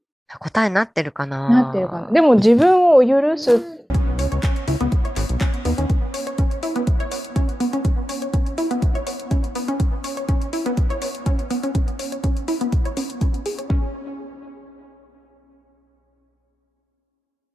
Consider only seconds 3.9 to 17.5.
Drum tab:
HH |x-oxxxoxxxoxxxox|x-oxxxoxxxoxxxox|x-oxxxoxxxoxxxox|x-oxxxoxxxoxxxox|
CP |----x-----x-x---|----------------|----------------|----------------|
BD |o---o---o---o---|o---o---o---o---|o---o---o---o---|o---o---o---o---|

HH |xxoxxxoxxxoxxxox|----------------|----------------|
CP |----------------|----------------|----------------|
BD |o---o---o---o---|o---------------|----------------|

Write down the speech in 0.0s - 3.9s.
答えになってるかななってるかな。でも自分を許す、